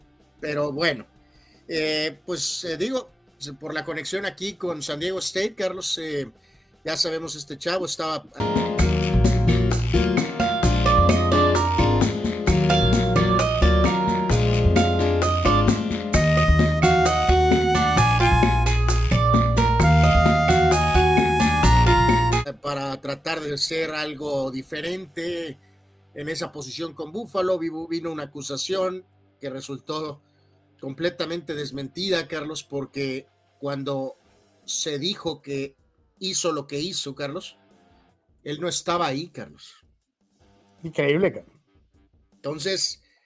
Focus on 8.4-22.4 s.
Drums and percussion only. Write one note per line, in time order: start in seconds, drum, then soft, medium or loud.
8.56 low bongo medium
8.56 high conga medium
8.56 short guiro medium
8.56 maracas soft
8.79 high bongo medium
8.79 high conga soft
8.79 long guiro medium
8.79 claves medium
8.79 maracas medium
9.02 high conga soft
9.02 maracas soft
9.24 high bongo medium
9.24 high conga medium
9.24 short guiro medium
9.24 maracas medium
9.47 high conga soft
9.47 low conga medium
9.47 short guiro medium
9.47 claves medium
9.47 maracas soft
9.71 high bongo medium
9.71 high conga soft
9.71 long guiro medium
9.71 maracas medium
9.94 high conga soft
9.94 maracas soft
10.17 high bongo medium
10.17 low bongo medium
10.17 high conga soft
10.17 short guiro medium
10.17 claves medium
10.17 maracas medium
10.40 high conga medium
10.40 short guiro medium
10.40 maracas soft
10.63 high bongo medium
10.63 high conga soft
10.63 long guiro medium
10.63 maracas medium
10.86 high bongo soft
10.86 high conga soft
10.86 maracas soft
11.09 high bongo medium
11.09 high conga medium
11.09 short guiro medium
11.09 claves medium
11.09 maracas medium
11.32 high conga soft
11.32 short guiro medium
11.32 maracas soft
11.55 high bongo medium
11.55 high conga soft
11.55 long guiro medium
11.55 maracas medium
11.78 high bongo soft
11.78 high conga soft
11.78 claves medium
11.78 maracas soft
12.01 high bongo medium
12.01 low bongo medium
12.01 high conga medium
12.01 short guiro medium
12.01 maracas medium
12.24 high bongo soft
12.24 high conga medium
12.24 short guiro medium
12.24 maracas soft
12.47 high bongo medium
12.47 high conga soft
12.47 long guiro medium
12.47 claves medium
12.47 maracas medium
12.70 high conga soft
12.70 maracas soft
12.93 high bongo medium
12.93 high conga loud
12.93 short guiro medium
12.93 maracas medium
13.16 high conga soft
13.16 low conga medium
13.16 short guiro medium
13.16 claves medium
13.16 maracas soft
13.39 high bongo medium
13.39 high conga soft
13.39 long guiro medium
13.39 maracas medium
13.62 high conga soft
13.62 maracas soft
13.84 high bongo medium
13.84 low bongo medium
13.84 high conga soft
13.84 short guiro medium
13.84 claves medium
13.84 maracas medium
14.08 high conga medium
14.08 short guiro medium
14.08 maracas soft
14.30 high bongo medium
14.30 high conga soft
14.30 long guiro medium
14.30 maracas medium
14.53 high bongo soft
14.53 high conga soft
14.53 maracas soft
14.76 high bongo medium
14.76 high conga medium
14.76 short guiro medium
14.76 claves medium
14.76 maracas medium
14.99 high conga soft
14.99 short guiro medium
14.99 maracas soft
15.22 high bongo medium
15.22 high conga soft
15.22 long guiro medium
15.22 maracas medium
15.45 high bongo soft
15.45 high conga soft
15.45 claves medium
15.45 maracas soft
15.68 high bongo medium
15.68 low bongo medium
15.68 high conga medium
15.68 short guiro medium
15.68 maracas medium
15.91 high bongo soft
15.91 high conga medium
15.91 short guiro medium
15.91 maracas soft
16.14 high bongo medium
16.14 high conga soft
16.14 long guiro medium
16.14 claves medium
16.14 maracas medium
16.37 high bongo soft
16.37 high conga soft
16.37 maracas soft
16.59 high bongo medium
16.59 high conga loud
16.59 short guiro medium
16.59 maracas soft
16.82 high bongo soft
16.82 low conga medium
16.82 short guiro medium
16.82 claves medium
16.82 maracas medium
17.06 high bongo medium
17.06 high conga soft
17.06 long guiro medium
17.06 maracas medium
17.29 high conga soft
17.29 maracas soft
17.51 high bongo soft
17.51 low bongo medium
17.51 high conga medium
17.51 short guiro medium
17.51 claves medium
17.51 maracas soft
17.74 high bongo soft
17.74 high conga medium
17.74 short guiro medium
17.74 maracas medium
17.97 high bongo medium
17.97 high conga soft
17.97 long guiro medium
17.97 maracas medium
18.20 high bongo soft
18.20 high conga soft
18.20 maracas soft
18.43 high bongo medium
18.43 high conga loud
18.43 short guiro medium
18.43 claves medium
18.43 maracas soft
18.66 high bongo soft
18.66 high conga soft
18.66 short guiro medium
18.66 maracas medium
18.89 high bongo medium
18.89 high conga soft
18.89 long guiro medium
18.89 maracas medium
19.11 high conga soft
19.11 claves medium
19.11 maracas soft
19.34 high bongo soft
19.34 low bongo medium
19.34 high conga medium
19.34 short guiro medium
19.34 maracas soft
19.57 high bongo soft
19.57 high conga medium
19.57 short guiro medium
19.57 maracas medium
19.80 high bongo medium
19.80 high conga soft
19.80 long guiro medium
19.80 claves medium
19.80 maracas medium
20.03 high bongo soft
20.03 maracas soft
20.26 high bongo medium
20.26 high conga loud
20.26 short guiro medium
20.26 maracas soft
20.48 high bongo soft
20.48 low conga medium
20.48 short guiro medium
20.48 claves medium
20.48 maracas medium
20.71 high bongo medium
20.71 high conga soft
20.71 long guiro medium
20.71 maracas medium
20.95 high conga soft
20.95 maracas soft
21.17 high bongo soft
21.17 low bongo medium
21.17 high conga medium
21.17 short guiro medium
21.17 claves medium
21.17 maracas soft
21.40 high bongo soft
21.40 high conga medium
21.40 short guiro medium
21.40 maracas medium
21.63 high bongo medium
21.63 long guiro medium
21.63 maracas medium
21.86 high bongo soft
21.86 high conga soft
21.86 maracas soft
22.09 high bongo medium
22.09 high conga medium
22.09 short guiro medium
22.09 claves medium
22.09 maracas soft
22.31 high bongo soft
22.31 high conga soft
22.31 short guiro medium
22.31 maracas medium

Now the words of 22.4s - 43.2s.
para tratar de ser algo diferente, en esa posición con Búfalo. Vino una acusación que resultó completamente desmentida, Carlos, porque cuando se dijo que hizo lo que hizo, Carlos, él no estaba ahí, Carlos. Increíble, Carlos. Entonces,